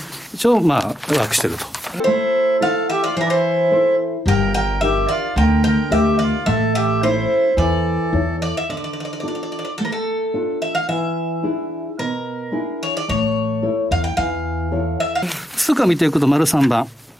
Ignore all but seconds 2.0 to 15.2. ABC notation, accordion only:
X:1
M:4/4
L:1/16
Q:1/4=109
K:Aphr
V:1 name="Accordion"
E4 A2 G F E/2 D/2 E4- E z2 | B2 B2 G2 F2 B2 B2 G2 F2 | A2 G2 E4 A6 z2 | [K:Dm] z16 |
z16 | z16 |]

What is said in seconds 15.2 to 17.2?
通貨見ていくと、丸3番、